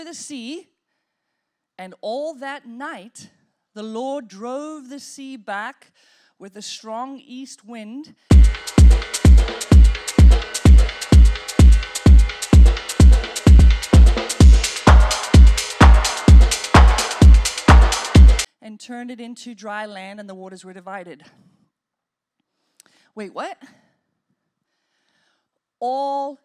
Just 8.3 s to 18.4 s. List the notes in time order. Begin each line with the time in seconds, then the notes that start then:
8.31 kick, ride, cabasa
8.44 cabasa
8.54 ride
8.67 cabasa
8.78 kick, ride, cabasa
8.90 snare, cabasa
9.02 ride
9.13 ride, cabasa
9.25 kick, ride, cabasa
9.38 snare, cabasa
9.48 snare, ride
9.61 cabasa
9.72 kick, ride, cabasa
9.84 ride, cabasa
9.95 ride
10.08 ride, cabasa
10.19 kick, ride, cabasa
10.31 snare, cabasa
10.42 ride
10.55 cabasa
10.65 kick, ride, cabasa
10.78 snare, cabasa
10.89 ride
11.02 ride, cabasa
11.12 kick, ride, cabasa
11.25 cabasa
11.35 ride
11.48 cabasa
11.59 kick, ride, cabasa
11.72 cabasa
11.82 ride
11.95 cabasa
12.06 kick, ride, cabasa
12.19 cabasa
12.29 ride
12.42 cabasa
12.53 kick, ride, cabasa
12.66 snare, cabasa
12.76 ride
12.89 ride, cabasa
13.00 kick, ride, cabasa
13.11 snare, cabasa
13.23 snare, ride
13.36 cabasa
13.47 kick, ride, cabasa
13.59 kick, ride, cabasa
13.70 ride
13.82 ride, cabasa
13.93 kick, snare, ride, cabasa
14.06 snare, cabasa
14.17 snare, ride
14.30 cabasa
14.40 kick, closed hi-hat, ride, crash, cabasa
14.53 snare, cabasa
14.63 open hi-hat, ride, cabasa
14.76 closed hi-hat, ride, cabasa
14.87 kick, snare, clap, closed hi-hat, ride, cabasa
15.00 cabasa
15.11 open hi-hat, ride, cabasa
15.23 closed hi-hat, cabasa
15.34 kick, closed hi-hat, ride, cabasa
15.47 closed hi-hat, cabasa
15.57 open hi-hat, ride, cabasa
15.70 closed hi-hat, cabasa
15.81 kick, snare, clap, closed hi-hat, ride, cabasa
15.94 cabasa
16.05 open hi-hat, ride, cabasa
16.17 closed hi-hat, cabasa
16.28 kick, closed hi-hat, ride, cabasa
16.40 snare, cabasa
16.51 open hi-hat, ride, cabasa
16.64 closed hi-hat, ride, cabasa
16.74 kick, snare, clap, closed hi-hat, ride, cabasa
16.87 snare, cabasa
16.98 snare, open hi-hat, ride, cabasa
17.11 closed hi-hat, cabasa
17.21 kick, closed hi-hat, ride, cabasa
17.34 closed hi-hat, ride, cabasa
17.45 open hi-hat, ride, cabasa
17.57 closed hi-hat, ride, cabasa
17.68 kick, snare, clap, closed hi-hat, ride, cabasa
17.81 snare, cabasa
17.92 open hi-hat, ride, cabasa
18.05 closed hi-hat, cabasa
18.15 kick, closed hi-hat, ride, cabasa
18.28 snare, cabasa
18.39 open hi-hat, ride, cabasa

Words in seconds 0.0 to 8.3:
the sea, and all that night the Lord drove the sea back with a strong east wind